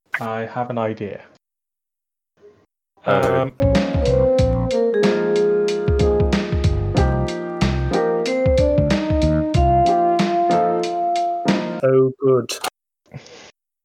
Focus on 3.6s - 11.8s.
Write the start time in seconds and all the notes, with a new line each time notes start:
Already playing: C#4 C#5
3.62 A#1, kick
3.73 F3 A#3 D#4 F4, snare, closed hi-hat
3.94 kick
4.02 B3 B4, closed hi-hat
4.07 C2 C4 C5
4.39 A#1, kick, closed hi-hat
4.71 A#3, closed hi-hat
4.75 A#4
4.93 G#3 G#4
5.02 F3 A#3 D#4 F4, snare, closed hi-hat
5.36 closed hi-hat
5.68 closed hi-hat
5.88 kick
5.99 F3 A#3 D#4 G#4, kick, closed hi-hat
6.20 kick
6.33 snare, closed hi-hat
6.52 kick
6.64 G1, kick, closed hi-hat
6.94 C2 F3 A#3 D#4 G4, kick, closed hi-hat
7.28 closed hi-hat
7.61 C2, snare, closed hi-hat
7.91 F3 A#3 D#4 G4, closed hi-hat
7.95 A#4
8.25 C4 C5, closed hi-hat
8.46 kick
8.58 D4 D5, kick, closed hi-hat
8.78 D2, kick
8.90 D#4 D#5, snare, closed hi-hat
9.10 kick
9.22 D#2, closed hi-hat
9.54 C2 F4 F5, kick, closed hi-hat
9.85 F3 A#3 D#4 G4, closed hi-hat
10.19 snare, closed hi-hat
10.49 F3 A#3 D#4 A4, closed hi-hat
10.83 closed hi-hat
11.16 closed hi-hat
11.45 F3 A#3 D#4 E4, snare, closed hi-hat
11.55 F4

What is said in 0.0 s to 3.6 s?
I have an idea. Um.